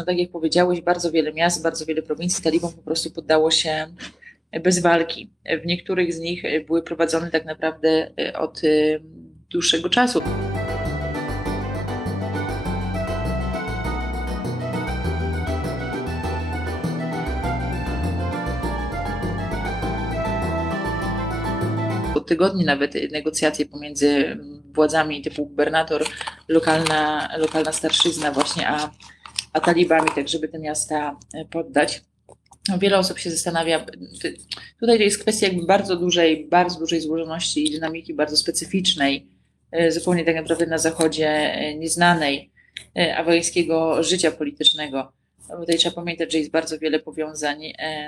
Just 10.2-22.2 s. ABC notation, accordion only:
X:1
M:4/4
L:1/16
Q:1/4=100
K:G
V:1 name="Accordion"
g2 e4 d3 c e d2 e f g- | g2 e4 f4 f ^d2 e f g- | g2 f e2 f g a3 f d2 e f g | =f g a3 c d4 f d2 e ^f g- |
g2 e4 d3 c f d2 e f g |]